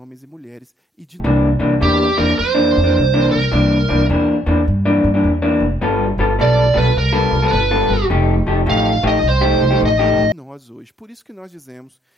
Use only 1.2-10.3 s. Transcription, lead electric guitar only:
X:1
M:4/4
L:1/16
Q:"Swing" 1/4=105
K:Cmix
V:1 name="Lead electric guitar"
z4 G2 B2 c6 B2- | B4 z12 | z4 d2 =B2 _B3- B/2 B/2 =B4 | z4 f2 _e2 c4 e4 |]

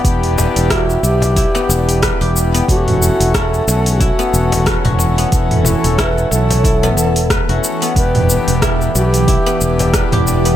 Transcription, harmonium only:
X:1
M:4/4
L:1/16
Q:"Swing 16ths" 1/4=91
K:Edor
V:1 name="Harmonium"
[E,B,DG]6 [E,B,DG]8- [E,B,DG]2 | [E,A,CF]6 [E,A,CF]8- [E,A,CF]2 | [E,A,CF]6 [E,A,CF]4 [E,A,CA] z2 [E,A,CF]3 | [E,B,DG]6 [E,B,DG]8- [E,B,DG]2 |]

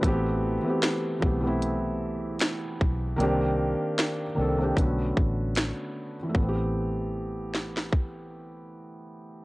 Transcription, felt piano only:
X:1
M:4/4
L:1/16
Q:"Swing 16ths" 1/4=76
K:Ador
V:1 name="Felt piano"
F z12 z3 | z16 | z16 |]
V:2 name="Felt piano"
[E,A,B,CG]3 [E,A,B,CG]3 [E,A,B,CG] [E,A,B,CE]6- [E,A,B,CE] z2 | [_E,_B,CDG]4- [E,B,CDG] z [E,B,CDA] [E,B,CDG] [D,A,=B,^CF]6- [D,A,B,CF] z | [E,A,B,CG]16 |]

